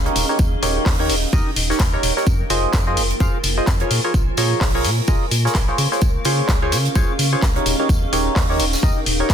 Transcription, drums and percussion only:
0.06 closed hi-hat soft
0.16 open hi-hat loud
0.16 tambourine medium
0.39 kick loud
0.39 tambourine medium
0.63 open hi-hat loud
0.63 tambourine medium
0.86 kick loud
0.86 snare loud
0.86 clap loud
0.86 open hi-hat medium
1.10 snare medium
1.10 open hi-hat loud
1.10 tambourine medium
1.33 kick loud
1.33 tambourine medium
1.56 open hi-hat loud
1.56 tambourine medium
1.70 snare medium
1.79 kick loud
1.79 snare loud
1.79 clap loud
1.79 open hi-hat medium
1.79 tambourine medium
2.03 open hi-hat loud
2.03 tambourine medium
2.17 snare soft
2.27 kick loud
2.27 tambourine medium
2.50 open hi-hat loud
2.50 tambourine medium
2.73 kick loud
2.73 snare loud
2.73 clap loud
2.73 tambourine medium
2.97 open hi-hat loud
2.97 tambourine medium
3.11 closed hi-hat soft
3.20 kick loud
3.20 tambourine medium
3.43 snare soft
3.43 open hi-hat loud
3.43 tambourine medium
3.67 kick loud
3.67 snare loud
3.67 clap loud
3.67 tambourine medium
3.80 closed hi-hat soft
3.91 open hi-hat loud
3.91 tambourine medium
4.14 kick loud
4.14 tambourine medium
4.37 open hi-hat loud
4.37 tambourine medium
4.61 kick loud
4.61 snare loud
4.61 clap loud
4.61 open hi-hat medium
4.84 snare medium
4.84 open hi-hat medium
4.84 tambourine medium
5.08 kick loud
5.08 tambourine medium
5.31 open hi-hat loud
5.31 tambourine medium
5.46 snare medium
5.55 kick loud
5.55 snare loud
5.55 clap loud
5.55 open hi-hat medium
5.55 tambourine medium
5.78 open hi-hat loud
5.78 tambourine medium
5.92 snare soft
6.01 kick loud
6.01 tambourine medium
6.25 open hi-hat loud
6.25 tambourine medium
6.49 kick loud
6.49 snare loud
6.49 clap loud
6.49 tambourine medium
6.72 snare loud
6.72 open hi-hat medium
6.72 tambourine medium
6.85 closed hi-hat soft
6.95 kick loud
6.95 tambourine medium
7.18 snare soft
7.18 open hi-hat loud
7.18 tambourine medium
7.42 kick loud
7.42 snare loud
7.42 clap loud
7.42 tambourine medium
7.56 closed hi-hat soft
7.66 open hi-hat loud
7.66 tambourine medium
7.89 kick loud
7.89 tambourine medium
8.13 open hi-hat loud
8.13 tambourine medium
8.36 kick loud
8.36 snare loud
8.36 clap loud
8.36 open hi-hat medium
8.60 open hi-hat medium
8.60 tambourine medium
8.73 snare loud
8.73 tambourine medium
8.83 kick loud
8.83 tambourine medium
9.06 open hi-hat loud
9.06 tambourine medium
9.29 kick loud
9.29 snare loud
9.29 clap loud
9.29 open hi-hat medium
9.29 tambourine medium

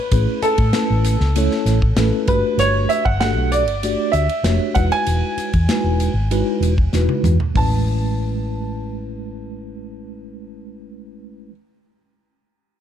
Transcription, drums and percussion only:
0.11 kick medium
0.11 hi-hat pedal medium
0.11 ride medium
0.42 hi-hat pedal medium
0.42 ride medium
0.58 kick medium
0.58 ride medium
0.73 snare medium
0.73 hi-hat pedal medium
0.73 ride medium
1.04 hi-hat pedal medium
1.04 ride medium
1.20 snare soft
1.36 hi-hat pedal medium
1.36 ride medium
1.51 snare soft
1.66 snare soft
1.66 hi-hat pedal medium
1.66 ride soft
1.82 kick medium
1.97 snare loud
1.97 hi-hat pedal medium
1.97 ride medium
2.27 kick medium
2.27 hi-hat pedal medium
2.27 ride soft
2.59 hi-hat pedal medium
2.59 ride medium
2.90 hi-hat pedal medium
2.90 ride soft
3.06 kick medium
3.21 snare medium
3.21 hi-hat pedal medium
3.21 ride medium
3.52 hi-hat pedal medium
3.52 ride medium
3.68 ride medium
3.83 hi-hat pedal medium
3.83 ride medium
4.13 hi-hat pedal medium
4.13 ride soft
4.29 ride medium
4.44 snare medium
4.44 hi-hat pedal medium
4.44 ride medium
4.75 kick medium
4.75 hi-hat pedal medium
4.75 ride medium
4.92 ride soft
5.06 hi-hat pedal medium
5.06 ride medium
5.38 hi-hat pedal medium
5.38 ride medium
5.53 kick medium
5.53 ride medium
5.69 snare medium
5.69 hi-hat pedal medium
5.69 ride medium
6.00 hi-hat pedal medium
6.00 ride medium
6.31 hi-hat pedal medium
6.31 ride medium
6.63 hi-hat pedal medium
6.63 ride medium
6.78 kick medium
6.93 snare soft
6.93 hi-hat pedal medium
7.09 high tom soft
7.24 hi-hat pedal medium
7.24 mid tom medium
7.40 floor tom medium
7.55 kick medium
7.55 floor tom medium
7.55 open hi-hat medium

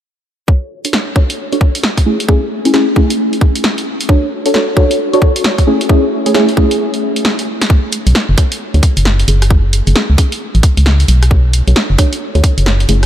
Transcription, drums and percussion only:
0.48 kick loud
0.85 closed hi-hat medium
0.93 snare loud
1.16 kick medium
1.30 closed hi-hat medium
1.53 closed hi-hat soft
1.61 kick medium
1.75 closed hi-hat medium
1.83 snare loud
1.98 kick medium
1.98 closed hi-hat soft
2.20 closed hi-hat medium
2.29 kick loud
2.65 closed hi-hat medium
2.74 snare loud
2.96 kick medium
3.10 closed hi-hat medium
3.33 closed hi-hat soft
3.41 kick loud
3.55 closed hi-hat medium
3.64 snare loud
3.78 closed hi-hat soft
4.01 closed hi-hat medium
4.09 kick loud
4.46 closed hi-hat medium
4.54 snare loud
4.77 kick loud
4.91 closed hi-hat medium
5.13 closed hi-hat soft
5.22 kick loud
5.36 closed hi-hat medium
5.44 snare loud
5.58 kick medium
5.58 closed hi-hat soft
5.81 closed hi-hat medium
5.89 kick loud
6.26 closed hi-hat medium
6.35 snare loud
6.49 closed hi-hat soft
6.57 kick loud
6.71 closed hi-hat medium
6.94 closed hi-hat soft
7.16 closed hi-hat medium
7.25 snare loud
7.39 closed hi-hat soft
7.62 snare medium
7.62 closed hi-hat medium
7.70 kick loud
7.92 open hi-hat loud
8.07 closed hi-hat medium
8.15 snare loud
8.38 kick loud
8.38 cross-stick medium
8.38 open hi-hat loud
8.52 closed hi-hat medium
8.74 closed hi-hat soft
8.83 kick medium
8.83 open hi-hat loud
8.97 closed hi-hat medium
9.05 snare loud
9.20 closed hi-hat medium
9.28 open hi-hat loud
9.42 cross-stick medium
9.42 closed hi-hat medium
9.50 kick loud
9.73 open hi-hat loud
9.87 closed hi-hat medium
9.96 snare loud
10.18 kick loud
10.18 open hi-hat loud
10.32 closed hi-hat medium
10.55 closed hi-hat soft
10.63 kick loud
10.63 open hi-hat loud
10.77 closed hi-hat medium
10.86 snare loud
11.00 closed hi-hat soft
11.08 open hi-hat loud
11.23 cross-stick medium
11.23 closed hi-hat medium
11.31 kick loud
11.53 open hi-hat loud
11.68 closed hi-hat medium
11.76 snare loud
11.98 kick loud
11.98 cross-stick soft
11.98 open hi-hat loud
12.13 closed hi-hat medium
12.35 closed hi-hat soft
12.44 kick loud
12.44 open hi-hat medium
12.58 closed hi-hat medium
12.66 snare loud
12.80 closed hi-hat soft
12.89 open hi-hat medium
13.03 cross-stick medium
13.03 closed hi-hat medium

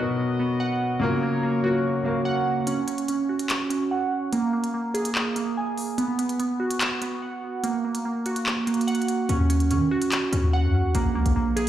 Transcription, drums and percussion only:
2.67 closed hi-hat medium
2.88 closed hi-hat medium
2.98 closed hi-hat medium
3.08 closed hi-hat medium
3.39 closed hi-hat medium
3.50 clap loud
3.50 closed hi-hat medium
3.70 closed hi-hat medium
4.33 closed hi-hat medium
4.64 closed hi-hat medium
4.95 closed hi-hat medium
5.05 closed hi-hat medium
5.15 clap loud
5.36 closed hi-hat medium
5.78 open hi-hat medium
5.98 closed hi-hat medium
6.19 closed hi-hat medium
6.29 closed hi-hat medium
6.40 closed hi-hat medium
6.71 closed hi-hat medium
6.81 clap loud
6.81 closed hi-hat medium
7.02 closed hi-hat medium
7.64 closed hi-hat medium
7.95 closed hi-hat medium
8.26 closed hi-hat medium
8.36 closed hi-hat medium
8.46 clap loud
8.67 closed hi-hat medium
8.74 closed hi-hat medium
8.81 closed hi-hat medium
8.88 closed hi-hat medium
8.95 closed hi-hat medium
9.02 closed hi-hat medium
9.08 closed hi-hat medium
9.29 closed hi-hat medium
9.50 closed hi-hat medium
9.60 closed hi-hat medium
9.71 closed hi-hat medium
10.02 closed hi-hat medium
10.12 clap loud
10.12 closed hi-hat medium
10.33 closed hi-hat medium
10.95 closed hi-hat medium
11.26 closed hi-hat medium
11.57 closed hi-hat medium

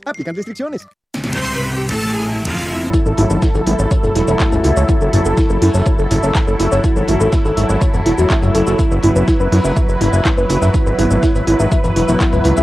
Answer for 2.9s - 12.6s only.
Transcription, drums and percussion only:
2.94 kick loud
2.94 closed hi-hat medium
2.94 shaker medium
3.06 shaker soft
3.17 closed hi-hat medium
3.17 mid tom medium
3.17 open hi-hat loud
3.30 shaker medium
3.42 kick loud
3.42 snare loud
3.42 closed hi-hat medium
3.42 shaker medium
3.55 closed hi-hat soft
3.55 shaker soft
3.66 closed hi-hat medium
3.66 open hi-hat loud
3.79 shaker medium
3.91 kick loud
3.91 closed hi-hat medium
3.91 shaker medium
4.03 closed hi-hat soft
4.03 mid tom medium
4.03 shaker soft
4.15 snare soft
4.15 closed hi-hat medium
4.15 open hi-hat loud
4.28 closed hi-hat soft
4.28 shaker medium
4.40 kick loud
4.40 snare loud
4.40 clap loud
4.40 closed hi-hat medium
4.40 shaker medium
4.52 closed hi-hat soft
4.52 mid tom medium
4.52 shaker soft
4.64 closed hi-hat medium
4.64 open hi-hat loud
4.76 closed hi-hat soft
4.76 shaker medium
4.89 kick loud
4.89 closed hi-hat medium
4.89 shaker soft
5.01 shaker soft
5.13 closed hi-hat medium
5.13 mid tom medium
5.13 open hi-hat loud
5.25 shaker medium
5.37 kick loud
5.37 snare loud
5.37 closed hi-hat medium
5.37 shaker medium
5.50 shaker soft
5.62 open hi-hat medium
5.62 open hi-hat loud
5.74 shaker medium
5.86 kick loud
5.86 closed hi-hat medium
5.86 shaker medium
5.99 shaker soft
6.10 snare soft
6.10 closed hi-hat medium
6.10 mid tom medium
6.10 open hi-hat loud
6.23 shaker medium
6.35 kick loud
6.35 snare loud
6.35 clap loud
6.35 closed hi-hat medium
6.35 shaker medium
6.47 shaker soft
6.59 snare soft
6.59 closed hi-hat medium
6.59 open hi-hat loud
6.72 snare soft
6.72 mid tom medium
6.72 shaker medium
6.84 kick loud
6.84 closed hi-hat medium
6.84 shaker medium
6.96 shaker soft
7.08 closed hi-hat medium
7.08 mid tom medium
7.08 open hi-hat loud
7.21 shaker medium
7.32 kick loud
7.32 snare loud
7.32 closed hi-hat medium
7.32 shaker medium
7.45 closed hi-hat soft
7.45 shaker soft
7.57 closed hi-hat medium
7.57 open hi-hat loud
7.69 shaker medium
7.81 kick loud
7.81 closed hi-hat medium
7.81 shaker medium
7.94 closed hi-hat soft
7.94 mid tom medium
7.94 shaker soft
8.05 snare soft
8.05 closed hi-hat medium
8.05 open hi-hat loud
8.18 closed hi-hat soft
8.18 shaker medium
8.30 kick loud
8.30 snare loud
8.30 clap loud
8.30 closed hi-hat medium
8.30 shaker medium
8.42 closed hi-hat soft
8.42 mid tom medium
8.42 shaker soft
8.55 closed hi-hat medium
8.55 open hi-hat loud
8.67 closed hi-hat soft
8.67 shaker medium
8.79 kick loud
8.79 closed hi-hat medium
8.79 shaker soft
8.91 shaker soft
9.03 closed hi-hat medium
9.03 mid tom medium
9.03 open hi-hat loud
9.16 shaker medium
9.28 kick loud
9.28 snare loud
9.28 closed hi-hat medium
9.28 shaker medium
9.40 shaker soft
9.52 open hi-hat loud
9.52 open hi-hat medium
9.65 shaker medium
9.77 kick loud
9.77 closed hi-hat medium
9.77 shaker medium
9.89 shaker soft
10.01 snare soft
10.01 closed hi-hat medium
10.01 mid tom medium
10.01 open hi-hat loud
10.13 shaker medium
10.25 kick loud
10.25 snare loud
10.25 clap loud
10.25 closed hi-hat medium
10.25 shaker medium
10.38 shaker soft
10.49 snare soft
10.49 closed hi-hat medium
10.49 open hi-hat loud
10.62 snare soft
10.62 mid tom medium
10.62 shaker medium
10.74 kick loud
10.74 closed hi-hat medium
10.74 shaker medium
10.87 shaker soft
10.99 closed hi-hat medium
10.99 mid tom medium
10.99 open hi-hat loud
11.11 shaker medium
11.23 kick loud
11.23 snare loud
11.23 closed hi-hat medium
11.23 shaker medium
11.35 closed hi-hat soft
11.35 shaker soft
11.47 closed hi-hat medium
11.47 open hi-hat loud
11.60 shaker medium
11.72 kick loud
11.72 closed hi-hat medium
11.72 shaker medium
11.84 closed hi-hat soft
11.84 mid tom medium
11.84 shaker soft
11.96 snare soft
11.96 closed hi-hat medium
11.96 open hi-hat loud
12.08 closed hi-hat soft
12.08 shaker medium
12.20 kick loud
12.20 snare loud
12.20 clap loud
12.20 closed hi-hat medium
12.20 shaker medium
12.32 closed hi-hat soft
12.32 mid tom medium
12.32 shaker soft
12.44 closed hi-hat medium
12.44 open hi-hat loud
12.57 closed hi-hat soft
12.57 shaker medium

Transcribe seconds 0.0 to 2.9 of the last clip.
Aplican restricciones.